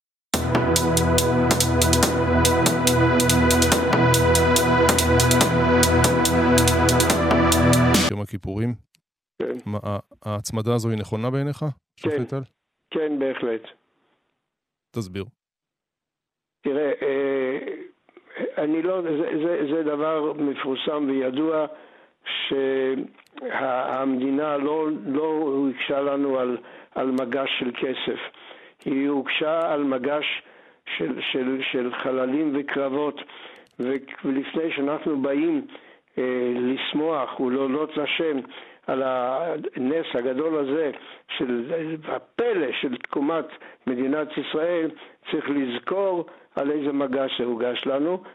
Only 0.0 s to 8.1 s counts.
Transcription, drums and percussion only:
0, 0, Header, 1, 2, 480
1, 0, Start_track
1, 0, Tempo, 422535
1, 383, Time_signature, 4, 2, 24, 8
1, 9190, End_track
2, 0, Start_track
2, 0, Title_t, "Drums"
2, 382, Note_on_c, 9, 42, 75
2, 383, Note_on_c, 9, 36, 108
2, 496, Note_off_c, 9, 36, 0
2, 496, Note_off_c, 9, 42, 0
2, 623, Note_on_c, 9, 36, 58
2, 736, Note_off_c, 9, 36, 0
2, 863, Note_on_c, 9, 42, 74
2, 977, Note_off_c, 9, 42, 0
2, 1103, Note_on_c, 9, 42, 51
2, 1217, Note_off_c, 9, 42, 0
2, 1343, Note_on_c, 9, 42, 74
2, 1456, Note_off_c, 9, 42, 0
2, 1713, Note_on_c, 9, 36, 95
2, 1713, Note_on_c, 9, 42, 49
2, 1822, Note_off_c, 9, 42, 0
2, 1822, Note_on_c, 9, 42, 76
2, 1826, Note_off_c, 9, 36, 0
2, 1936, Note_off_c, 9, 42, 0
2, 2063, Note_on_c, 9, 42, 52
2, 2176, Note_off_c, 9, 42, 0
2, 2193, Note_on_c, 9, 42, 53
2, 2302, Note_off_c, 9, 42, 0
2, 2302, Note_on_c, 9, 42, 74
2, 2303, Note_on_c, 9, 36, 116
2, 2416, Note_off_c, 9, 36, 0
2, 2416, Note_off_c, 9, 42, 0
2, 2783, Note_on_c, 9, 42, 77
2, 2896, Note_off_c, 9, 42, 0
2, 3023, Note_on_c, 9, 36, 59
2, 3023, Note_on_c, 9, 42, 53
2, 3136, Note_off_c, 9, 36, 0
2, 3136, Note_off_c, 9, 42, 0
2, 3262, Note_on_c, 9, 42, 74
2, 3376, Note_off_c, 9, 42, 0
2, 3633, Note_on_c, 9, 42, 50
2, 3743, Note_off_c, 9, 42, 0
2, 3743, Note_on_c, 9, 42, 75
2, 3857, Note_off_c, 9, 42, 0
2, 3983, Note_on_c, 9, 42, 50
2, 4096, Note_off_c, 9, 42, 0
2, 4113, Note_on_c, 9, 42, 51
2, 4223, Note_off_c, 9, 42, 0
2, 4223, Note_on_c, 9, 36, 111
2, 4223, Note_on_c, 9, 42, 74
2, 4336, Note_off_c, 9, 36, 0
2, 4337, Note_off_c, 9, 42, 0
2, 4463, Note_on_c, 9, 36, 61
2, 4576, Note_off_c, 9, 36, 0
2, 4703, Note_on_c, 9, 42, 72
2, 4817, Note_off_c, 9, 42, 0
2, 4943, Note_on_c, 9, 42, 52
2, 5057, Note_off_c, 9, 42, 0
2, 5183, Note_on_c, 9, 42, 75
2, 5297, Note_off_c, 9, 42, 0
2, 5553, Note_on_c, 9, 36, 104
2, 5553, Note_on_c, 9, 42, 50
2, 5663, Note_off_c, 9, 42, 0
2, 5663, Note_on_c, 9, 42, 77
2, 5666, Note_off_c, 9, 36, 0
2, 5777, Note_off_c, 9, 42, 0
2, 5903, Note_on_c, 9, 42, 51
2, 6017, Note_off_c, 9, 42, 0
2, 6033, Note_on_c, 9, 42, 51
2, 6143, Note_off_c, 9, 42, 0
2, 6143, Note_on_c, 9, 36, 110
2, 6143, Note_on_c, 9, 42, 72
2, 6257, Note_off_c, 9, 36, 0
2, 6257, Note_off_c, 9, 42, 0
2, 6623, Note_on_c, 9, 42, 70
2, 6737, Note_off_c, 9, 42, 0
2, 6863, Note_on_c, 9, 36, 57
2, 6863, Note_on_c, 9, 42, 46
2, 6977, Note_off_c, 9, 36, 0
2, 6977, Note_off_c, 9, 42, 0
2, 7103, Note_on_c, 9, 42, 70
2, 7217, Note_off_c, 9, 42, 0
2, 7473, Note_on_c, 9, 42, 45
2, 7584, Note_off_c, 9, 42, 0
2, 7584, Note_on_c, 9, 42, 71
2, 7697, Note_off_c, 9, 42, 0
2, 7824, Note_on_c, 9, 42, 49
2, 7937, Note_off_c, 9, 42, 0
2, 7953, Note_on_c, 9, 42, 49
2, 8063, Note_off_c, 9, 42, 0
2, 8063, Note_on_c, 9, 36, 106
2, 8063, Note_on_c, 9, 42, 69
2, 8176, Note_off_c, 9, 36, 0
2, 8176, Note_off_c, 9, 42, 0
2, 8303, Note_on_c, 9, 36, 54
2, 8417, Note_off_c, 9, 36, 0
2, 8543, Note_on_c, 9, 42, 68
2, 8657, Note_off_c, 9, 42, 0
2, 8783, Note_on_c, 9, 42, 47
2, 8897, Note_off_c, 9, 42, 0
2, 9023, Note_on_c, 9, 38, 109
2, 9023, Note_on_c, 9, 42, 70
2, 9137, Note_off_c, 9, 38, 0
2, 9137, Note_off_c, 9, 42, 0
2, 9190, End_track
0, 0, End_of_file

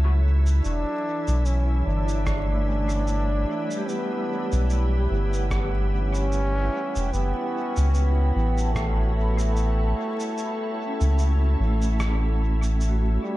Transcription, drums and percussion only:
0, 0, Header, 1, 2, 480
1, 0, Start_track
1, 0, Tempo, 810811
1, 383, Time_signature, 4, 2, 24, 8
1, 7910, End_track
2, 0, Start_track
2, 0, Title_t, "Drums"
2, 276, Note_on_c, 9, 82, 49
2, 335, Note_off_c, 9, 82, 0
2, 383, Note_on_c, 9, 82, 36
2, 442, Note_off_c, 9, 82, 0
2, 756, Note_on_c, 9, 82, 45
2, 815, Note_off_c, 9, 82, 0
2, 862, Note_on_c, 9, 82, 37
2, 921, Note_off_c, 9, 82, 0
2, 1235, Note_on_c, 9, 82, 47
2, 1295, Note_off_c, 9, 82, 0
2, 1340, Note_on_c, 9, 36, 95
2, 1342, Note_on_c, 9, 37, 83
2, 1342, Note_on_c, 9, 82, 37
2, 1399, Note_off_c, 9, 36, 0
2, 1401, Note_off_c, 9, 37, 0
2, 1401, Note_off_c, 9, 82, 0
2, 1714, Note_on_c, 9, 82, 46
2, 1773, Note_off_c, 9, 82, 0
2, 1820, Note_on_c, 9, 82, 37
2, 1880, Note_off_c, 9, 82, 0
2, 2196, Note_on_c, 9, 82, 47
2, 2255, Note_off_c, 9, 82, 0
2, 2303, Note_on_c, 9, 82, 35
2, 2362, Note_off_c, 9, 82, 0
2, 2678, Note_on_c, 9, 82, 47
2, 2737, Note_off_c, 9, 82, 0
2, 2783, Note_on_c, 9, 82, 37
2, 2842, Note_off_c, 9, 82, 0
2, 3158, Note_on_c, 9, 82, 45
2, 3217, Note_off_c, 9, 82, 0
2, 3260, Note_on_c, 9, 36, 91
2, 3263, Note_on_c, 9, 37, 82
2, 3263, Note_on_c, 9, 82, 35
2, 3320, Note_off_c, 9, 36, 0
2, 3322, Note_off_c, 9, 37, 0
2, 3322, Note_off_c, 9, 82, 0
2, 3639, Note_on_c, 9, 82, 46
2, 3699, Note_off_c, 9, 82, 0
2, 3744, Note_on_c, 9, 82, 37
2, 3803, Note_off_c, 9, 82, 0
2, 4119, Note_on_c, 9, 82, 47
2, 4178, Note_off_c, 9, 82, 0
2, 4226, Note_on_c, 9, 82, 38
2, 4285, Note_off_c, 9, 82, 0
2, 4599, Note_on_c, 9, 82, 48
2, 4658, Note_off_c, 9, 82, 0
2, 4704, Note_on_c, 9, 82, 38
2, 4763, Note_off_c, 9, 82, 0
2, 5079, Note_on_c, 9, 82, 49
2, 5138, Note_off_c, 9, 82, 0
2, 5182, Note_on_c, 9, 36, 89
2, 5185, Note_on_c, 9, 37, 79
2, 5185, Note_on_c, 9, 82, 39
2, 5241, Note_off_c, 9, 36, 0
2, 5244, Note_off_c, 9, 37, 0
2, 5244, Note_off_c, 9, 82, 0
2, 5559, Note_on_c, 9, 82, 49
2, 5618, Note_off_c, 9, 82, 0
2, 5664, Note_on_c, 9, 82, 38
2, 5723, Note_off_c, 9, 82, 0
2, 6039, Note_on_c, 9, 82, 50
2, 6098, Note_off_c, 9, 82, 0
2, 6145, Note_on_c, 9, 82, 39
2, 6204, Note_off_c, 9, 82, 0
2, 6518, Note_on_c, 9, 82, 49
2, 6577, Note_off_c, 9, 82, 0
2, 6623, Note_on_c, 9, 82, 39
2, 6682, Note_off_c, 9, 82, 0
2, 6997, Note_on_c, 9, 82, 50
2, 7057, Note_off_c, 9, 82, 0
2, 7104, Note_on_c, 9, 37, 82
2, 7104, Note_on_c, 9, 82, 41
2, 7163, Note_off_c, 9, 37, 0
2, 7163, Note_off_c, 9, 82, 0
2, 7477, Note_on_c, 9, 82, 52
2, 7536, Note_off_c, 9, 82, 0
2, 7583, Note_on_c, 9, 82, 41
2, 7642, Note_off_c, 9, 82, 0
2, 7910, End_track
0, 0, End_of_file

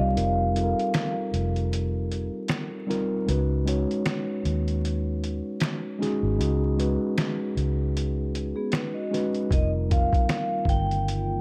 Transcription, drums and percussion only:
0, 0, Header, 1, 2, 480
1, 0, Start_track
1, 0, Tempo, 779221
1, 97, Time_signature, 4, 2, 24, 8
1, 7027, End_track
2, 0, Start_track
2, 0, Title_t, "Drums"
2, 105, Note_on_c, 9, 42, 85
2, 167, Note_off_c, 9, 42, 0
2, 345, Note_on_c, 9, 42, 69
2, 407, Note_off_c, 9, 42, 0
2, 489, Note_on_c, 9, 42, 32
2, 551, Note_off_c, 9, 42, 0
2, 578, Note_on_c, 9, 26, 67
2, 581, Note_on_c, 9, 42, 77
2, 583, Note_on_c, 9, 38, 105
2, 640, Note_off_c, 9, 26, 0
2, 642, Note_off_c, 9, 42, 0
2, 644, Note_off_c, 9, 38, 0
2, 824, Note_on_c, 9, 42, 57
2, 886, Note_off_c, 9, 42, 0
2, 962, Note_on_c, 9, 42, 34
2, 1023, Note_off_c, 9, 42, 0
2, 1066, Note_on_c, 9, 42, 74
2, 1127, Note_off_c, 9, 42, 0
2, 1303, Note_on_c, 9, 42, 54
2, 1365, Note_off_c, 9, 42, 0
2, 1530, Note_on_c, 9, 42, 78
2, 1537, Note_on_c, 9, 38, 107
2, 1547, Note_on_c, 9, 26, 72
2, 1591, Note_off_c, 9, 42, 0
2, 1598, Note_off_c, 9, 38, 0
2, 1609, Note_off_c, 9, 26, 0
2, 1789, Note_on_c, 9, 38, 33
2, 1791, Note_on_c, 9, 42, 52
2, 1850, Note_off_c, 9, 38, 0
2, 1852, Note_off_c, 9, 42, 0
2, 2024, Note_on_c, 9, 42, 83
2, 2086, Note_off_c, 9, 42, 0
2, 2263, Note_on_c, 9, 42, 76
2, 2325, Note_off_c, 9, 42, 0
2, 2408, Note_on_c, 9, 42, 33
2, 2470, Note_off_c, 9, 42, 0
2, 2498, Note_on_c, 9, 42, 82
2, 2500, Note_on_c, 9, 38, 109
2, 2502, Note_on_c, 9, 26, 65
2, 2560, Note_off_c, 9, 42, 0
2, 2562, Note_off_c, 9, 38, 0
2, 2564, Note_off_c, 9, 26, 0
2, 2743, Note_on_c, 9, 42, 54
2, 2805, Note_off_c, 9, 42, 0
2, 2882, Note_on_c, 9, 42, 38
2, 2943, Note_off_c, 9, 42, 0
2, 2987, Note_on_c, 9, 42, 69
2, 3049, Note_off_c, 9, 42, 0
2, 3225, Note_on_c, 9, 42, 50
2, 3287, Note_off_c, 9, 42, 0
2, 3452, Note_on_c, 9, 42, 78
2, 3459, Note_on_c, 9, 38, 95
2, 3470, Note_on_c, 9, 26, 78
2, 3513, Note_off_c, 9, 42, 0
2, 3520, Note_off_c, 9, 38, 0
2, 3532, Note_off_c, 9, 26, 0
2, 3711, Note_on_c, 9, 38, 32
2, 3713, Note_on_c, 9, 42, 58
2, 3772, Note_off_c, 9, 38, 0
2, 3774, Note_off_c, 9, 42, 0
2, 3947, Note_on_c, 9, 42, 76
2, 4008, Note_off_c, 9, 42, 0
2, 4186, Note_on_c, 9, 42, 71
2, 4248, Note_off_c, 9, 42, 0
2, 4420, Note_on_c, 9, 42, 80
2, 4422, Note_on_c, 9, 26, 66
2, 4423, Note_on_c, 9, 38, 110
2, 4482, Note_off_c, 9, 42, 0
2, 4483, Note_off_c, 9, 26, 0
2, 4484, Note_off_c, 9, 38, 0
2, 4666, Note_on_c, 9, 42, 57
2, 4727, Note_off_c, 9, 42, 0
2, 4908, Note_on_c, 9, 42, 69
2, 4969, Note_off_c, 9, 42, 0
2, 5144, Note_on_c, 9, 42, 57
2, 5206, Note_off_c, 9, 42, 0
2, 5371, Note_on_c, 9, 42, 76
2, 5378, Note_on_c, 9, 38, 100
2, 5389, Note_on_c, 9, 26, 77
2, 5432, Note_off_c, 9, 42, 0
2, 5439, Note_off_c, 9, 38, 0
2, 5450, Note_off_c, 9, 26, 0
2, 5630, Note_on_c, 9, 38, 36
2, 5632, Note_on_c, 9, 42, 56
2, 5691, Note_off_c, 9, 38, 0
2, 5693, Note_off_c, 9, 42, 0
2, 5756, Note_on_c, 9, 42, 33
2, 5818, Note_off_c, 9, 42, 0
2, 5856, Note_on_c, 9, 36, 99
2, 5865, Note_on_c, 9, 42, 74
2, 5918, Note_off_c, 9, 36, 0
2, 5926, Note_off_c, 9, 42, 0
2, 6105, Note_on_c, 9, 42, 70
2, 6107, Note_on_c, 9, 36, 92
2, 6167, Note_off_c, 9, 42, 0
2, 6169, Note_off_c, 9, 36, 0
2, 6238, Note_on_c, 9, 36, 92
2, 6249, Note_on_c, 9, 42, 34
2, 6300, Note_off_c, 9, 36, 0
2, 6310, Note_off_c, 9, 42, 0
2, 6339, Note_on_c, 9, 42, 80
2, 6340, Note_on_c, 9, 26, 70
2, 6341, Note_on_c, 9, 38, 108
2, 6401, Note_off_c, 9, 42, 0
2, 6402, Note_off_c, 9, 26, 0
2, 6403, Note_off_c, 9, 38, 0
2, 6562, Note_on_c, 9, 36, 86
2, 6585, Note_on_c, 9, 42, 52
2, 6623, Note_off_c, 9, 36, 0
2, 6646, Note_off_c, 9, 42, 0
2, 6722, Note_on_c, 9, 42, 37
2, 6784, Note_off_c, 9, 42, 0
2, 6827, Note_on_c, 9, 42, 72
2, 6889, Note_off_c, 9, 42, 0
2, 7027, End_track
0, 0, End_of_file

